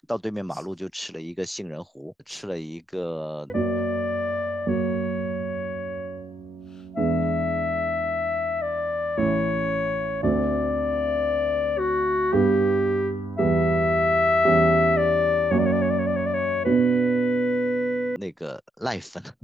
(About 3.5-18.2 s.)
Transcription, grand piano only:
3.54 4.63 F#2 soft
3.54 4.63 F#3 soft
3.54 4.64 A#3 soft
3.54 4.64 F#4 soft
4.67 6.93 F#2 soft
4.67 6.93 F#3 soft
4.67 6.93 A#3 soft
4.67 6.93 F#4 soft
6.97 9.14 E2 soft
6.97 9.14 G#3 soft
6.97 9.14 B3 soft
6.97 9.14 D4 soft
9.17 10.19 A1 soft
9.17 10.19 A3 soft
9.17 10.20 C#4 soft
9.17 10.20 E4 soft
10.23 12.29 D2 soft
10.23 12.29 A3 soft
10.23 12.29 C4 soft
10.23 12.29 F#4 soft
12.33 13.36 G2 medium
12.33 13.36 G3 soft
12.33 13.36 B3 soft
12.33 13.36 G4 soft
13.39 14.42 E2 medium
13.39 14.42 G3 soft
13.39 14.43 B3 soft
13.39 14.43 G4 soft
14.45 15.48 E2 soft
14.45 15.48 G3 soft
14.45 15.48 C#4 soft
14.45 15.48 G4 soft
15.51 16.63 F#2 soft
15.51 16.63 A#3 soft
15.51 16.63 C#4 soft
15.51 16.63 F#4 soft
16.66 18.16 B2 soft
16.66 18.16 B3 soft
16.66 18.16 D4 soft
16.66 18.16 F#4 soft

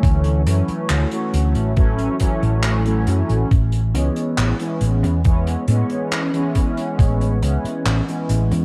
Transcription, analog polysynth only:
0.00 0.41 E3 loud
0.00 0.41 F#3 medium
0.00 0.42 A3 medium
0.00 0.42 C#4 loud
0.46 1.07 E3 medium
0.46 1.07 F#3 medium
0.46 1.07 A3 medium
0.46 1.07 C#4 medium
1.11 1.72 E3 medium
1.11 1.72 F#3 medium
1.11 1.72 A3 medium
1.11 1.72 C#4 medium
1.77 2.15 E3 medium
1.77 2.15 F#3 medium
1.77 2.16 A3 medium
1.77 2.16 C#4 loud
2.20 2.81 E3 medium
2.20 2.81 F#3 medium
2.20 2.81 A3 medium
2.20 2.81 C#4 loud
2.85 3.48 E3 medium
2.85 3.48 F#3 medium
2.85 3.48 A3 medium
2.85 3.49 C#4 loud
3.94 4.54 E3 medium
3.94 4.55 G#3 medium
3.94 4.55 B3 medium
3.94 4.55 C#4 medium
4.59 5.19 E3 medium
4.59 5.20 G#3 medium
4.59 5.20 B3 medium
4.59 5.20 C#4 medium
5.24 5.63 E3 medium
5.24 5.63 G#3 medium
5.24 5.64 B3 medium
5.24 5.64 C#4 loud
5.68 6.28 E3 medium
5.68 6.29 G#3 medium
5.68 6.29 B3 medium
5.68 6.29 C#4 loud
6.33 7.37 E3 medium
6.33 7.37 G#3 medium
6.33 7.38 B3 medium
6.33 7.38 C#4 loud
7.42 8.02 E3 medium
7.42 8.02 G#3 medium
7.42 8.03 B3 medium
7.42 8.03 C#4 medium
8.08 8.65 E3 medium
8.08 8.65 G#3 medium
8.08 8.65 B3 medium
8.08 8.65 C#4 medium

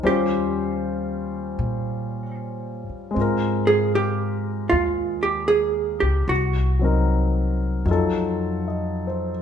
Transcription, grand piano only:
0.03 3.17 G3 medium
0.03 3.17 C#4 soft
0.03 3.16 F4 soft
0.03 3.17 C5 medium
3.11 6.27 G#3 soft
3.11 6.29 C4 soft
3.18 6.31 F4 soft
3.18 6.32 A#4 medium
6.79 7.84 F#3 soft
6.79 7.88 C4 soft
6.79 7.85 D#4 soft
6.84 7.89 A#4 soft
7.85 9.42 F#3 soft
7.85 9.42 D#4 soft
7.85 9.42 F4 soft
7.91 9.42 A4 medium
8.68 9.30 D#5 soft
9.07 9.42 C5 soft

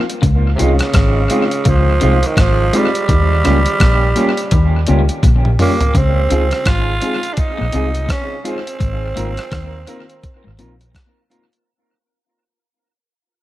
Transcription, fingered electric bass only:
0.24 0.56 C#2 loud
0.61 0.79 C2 medium
0.95 1.27 G#1 loud
1.67 1.98 C#2 loud
2.03 2.22 C2 medium
2.38 2.70 G#1 loud
3.10 3.41 D#2 loud
3.46 3.65 C#2 medium
3.81 4.13 A#1 loud
4.53 4.84 D#2 loud
4.89 5.08 C#2 medium
5.24 5.56 A#1 medium
5.96 6.27 C#2 loud
6.31 6.50 C#2 loud
6.67 6.98 G#1 medium
7.61 7.73 A#1 medium
7.74 8.06 C2 loud
8.81 9.13 G#1 loud
9.18 9.37 G#1 loud
9.53 9.84 D#2 loud
10.47 10.59 G#1 medium
10.61 10.92 A#1 medium

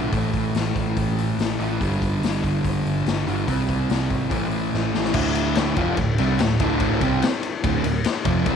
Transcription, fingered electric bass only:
0.13 0.31 A1 medium
0.34 0.52 A1 medium
0.55 0.72 A1 medium
0.76 0.93 A1 medium
0.97 1.32 A1 medium
1.39 1.56 A1 medium
1.59 1.77 A1 medium
1.81 1.98 G1 medium
2.02 2.19 G1 medium
2.22 2.40 G1 medium
2.44 2.61 G1 medium
2.65 2.82 G1 medium
2.85 3.03 G1 medium
3.06 3.24 G1 medium
3.27 3.45 G1 medium
3.48 3.65 C2 medium
3.69 3.86 C2 medium
3.89 4.07 C2 medium
4.11 4.28 G#1 medium
4.31 4.66 A1 medium
4.74 4.91 A1 medium
4.94 5.12 A1 medium
5.14 5.73 D1 medium
5.77 5.97 F1 medium
5.97 6.17 D1 medium
6.19 6.38 C2 loud
6.40 6.59 D1 medium
6.60 6.99 D1 medium
7.01 7.21 C2 loud
7.64 7.83 D1 loud
7.84 8.03 D1 medium
8.25 8.45 F1 loud
8.46 8.55 C2 medium

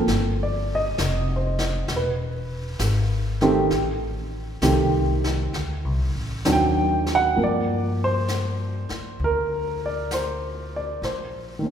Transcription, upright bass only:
0.07 0.95 G1 medium
0.99 1.86 F1 medium
1.89 2.77 E1 medium
2.79 3.68 G#1 medium
3.71 4.59 A1 medium
4.62 5.50 C2 medium
5.53 5.84 D2 medium
5.84 6.14 C2 medium
6.15 6.43 A1 medium
6.45 7.34 D#2 medium
7.37 8.86 G2 medium
8.91 muted upright bass stroke soft
9.20 10.98 D2 medium
11.02 11.71 A#1 medium

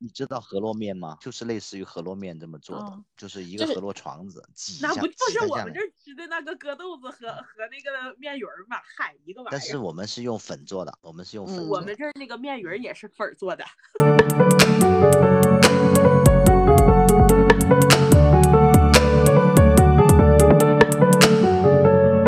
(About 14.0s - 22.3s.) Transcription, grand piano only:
14.00 14.37 A4 medium
14.40 14.56 B4 medium
14.60 14.77 A4 medium
14.81 14.97 F#4 medium
15.02 15.18 G#4 medium
15.23 15.61 A4 medium
15.64 15.93 B4 medium
15.95 16.03 C#5 medium
16.05 16.21 B4 medium
16.26 16.42 C#5 medium
16.47 16.63 F#4 medium
16.67 16.84 G#4 medium
16.88 17.04 A4 medium
17.09 17.25 G#4 medium
17.30 17.68 A4 medium
17.71 17.87 B4 medium
17.91 18.08 A4 medium
18.13 18.29 D4 medium
18.33 18.49 F#4 medium
18.53 18.92 A4 medium
18.95 19.25 B4 loud
19.27 19.34 C#5 medium
19.36 19.53 B4 medium
19.57 19.73 C#5 medium
19.77 19.94 F#4 medium
19.98 20.15 G#4 medium
20.19 20.35 A4 medium
20.40 20.56 G#4 medium
20.60 20.99 A4 medium
21.01 21.18 B4 medium
21.22 21.39 A4 medium
21.43 21.59 F#4 medium
21.64 21.80 G#4 medium
21.85 22.23 A4 medium

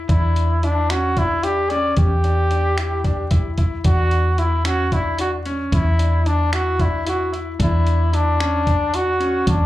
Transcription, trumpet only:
0.10 0.66 E4 medium
0.64 0.91 D4 medium
0.90 1.20 F#4 medium
1.18 1.45 E4 medium
1.44 1.72 G4 medium
1.70 1.97 D5 medium
1.97 3.54 G4 medium
3.86 4.41 F#4 medium
4.39 4.65 E4 medium
4.66 4.95 F#4 medium
4.93 5.19 E4 medium
5.20 5.32 F#4 medium
5.74 6.29 E4 medium
6.27 6.53 D4 medium
6.54 6.82 F#4 medium
6.81 7.07 E4 medium
7.07 7.32 F#4 medium
7.62 8.16 E4 medium
8.14 8.96 D4 medium
8.95 9.48 F#4 medium
9.49 9.65 D4 medium

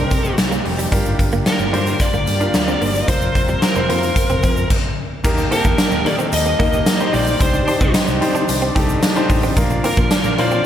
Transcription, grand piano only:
0.00 0.94 C4 medium
0.00 0.94 D#4 medium
0.00 0.92 G4 medium
0.00 0.94 A4 medium
0.00 0.93 A#4 loud
0.00 0.40 C5 medium
0.92 1.54 D4 medium
0.92 1.54 F4 medium
0.92 1.54 G4 medium
0.92 1.54 A#4 medium
1.73 2.25 D4 medium
1.73 2.25 F4 medium
1.73 2.25 G4 medium
1.73 2.25 C5 medium
2.40 2.92 D4 medium
2.40 2.92 F4 medium
2.40 2.93 G4 medium
2.40 2.93 A#4 medium
3.08 3.60 C4 medium
3.08 3.60 F4 medium
3.08 3.60 A#4 medium
3.08 3.60 C5 medium
3.75 3.86 C4 medium
3.75 3.86 F4 medium
3.75 3.86 A#4 medium
3.75 3.86 C5 medium
3.89 4.70 C4 medium
3.89 4.70 F4 medium
3.89 4.71 A#4 medium
3.89 4.71 C5 medium
5.24 5.45 A#3 medium
5.24 5.45 D#4 medium
5.24 5.45 G4 medium
5.24 5.45 A#4 medium
5.51 5.92 A#3 medium
5.51 5.93 D#4 medium
5.51 5.93 G4 medium
5.51 5.93 A5 medium
6.05 6.47 A#3 medium
6.05 6.47 D#4 medium
6.05 6.47 G4 medium
6.05 6.47 A4 medium
6.59 6.90 A#3 medium
6.59 6.91 D#4 medium
6.59 6.91 G4 medium
6.59 6.91 A#4 medium
6.99 7.31 A#3 medium
6.99 7.31 D#4 medium
6.99 7.31 G4 medium
6.99 7.31 C5 medium
7.40 7.61 D4 medium
7.40 7.61 D#4 medium
7.40 7.61 G4 medium
7.40 7.62 C5 medium
7.67 8.09 D4 medium
7.67 8.09 D#4 medium
7.67 8.09 G4 medium
7.67 8.09 C5 medium
8.21 8.63 D4 medium
8.21 8.63 D#4 medium
8.21 8.63 G4 medium
8.21 8.63 C5 loud
8.75 9.06 D4 medium
8.75 9.07 D#4 medium
8.75 9.07 G4 medium
8.75 9.07 A4 loud
9.16 9.47 D4 loud
9.16 9.47 D#4 medium
9.16 9.47 G4 medium
9.16 9.48 C5 medium
9.56 9.77 A#3 medium
9.56 9.77 D4 medium
9.56 9.78 F4 medium
9.56 9.78 A#4 loud
9.83 10.25 A#3 medium
9.83 10.25 D4 medium
9.83 10.25 F4 medium
9.83 10.26 A#4 medium
10.38 10.66 A#3 medium
10.38 10.44 C#4 medium
10.38 10.66 F4 medium
10.38 10.66 C5 medium
10.44 10.66 D4 medium

